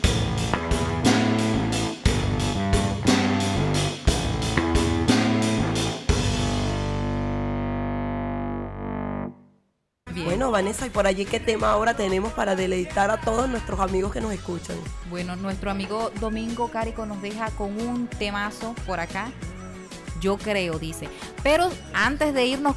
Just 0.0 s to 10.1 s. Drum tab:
HH |xxxxxx|xxxxxx|xxxxxx|o-----|
SD |---o--|---o--|---o--|------|
BD |o-o---|o-o---|o-o---|o-----|

HH |------|
SD |------|
BD |------|